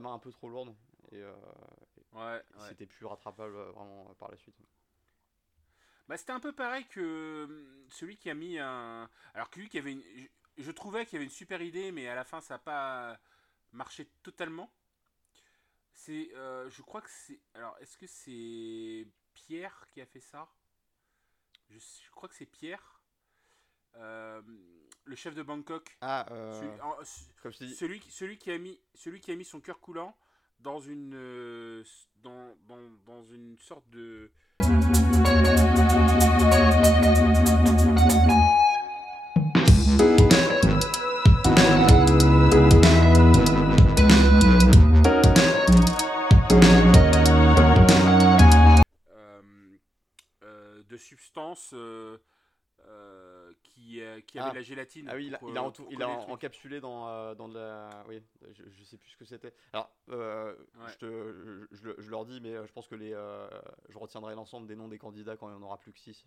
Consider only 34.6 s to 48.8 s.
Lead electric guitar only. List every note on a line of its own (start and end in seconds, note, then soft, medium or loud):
35.25 35.38 C#5 medium
35.45 35.53 C#5 medium
36.52 36.67 C#5 medium
36.83 36.96 D#5 medium
37.03 37.11 D#5 medium
37.97 38.05 F#5 medium
38.10 38.22 F#5 medium
38.29 38.73 G#5 medium
40.31 40.43 C#5 medium
40.50 40.58 C#5 medium
41.57 41.72 C#5 medium
41.76 41.84 F#5 medium
41.89 42.01 F#5 medium
42.83 42.96 E5 medium
43.02 43.10 E5 medium
43.97 44.61 B4 medium
45.36 45.48 C#5 medium
45.55 45.63 C#5 medium
46.62 46.78 C#5 loud
46.94 47.06 D#5 medium
47.13 47.21 D#5 medium
48.08 48.16 F#5 medium
48.20 48.33 F#5 medium
48.39 48.83 G#5 medium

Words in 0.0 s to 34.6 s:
main un peu trop lourde et, euh, ouais, c'était plus rattrapable euh, vraiment par la suite. Bah, c'était un peu pareil que celui qui a mis un. Alors que lui qui avait une. Je, trouvais qu'il y avait une super idée, mais à la fin ça n'a pas marché totalement. C'est. Euh, je crois que c'est. Alors est-ce que c'est Pierre qui a fait ça? Je, crois que c'est Pierre. Euh, le chef de Bangkok. Ah, euh, celui, celui, celui, qui a mis, celui qui a mis son cœur coulant dans une, dans, dans, dans, une sorte de,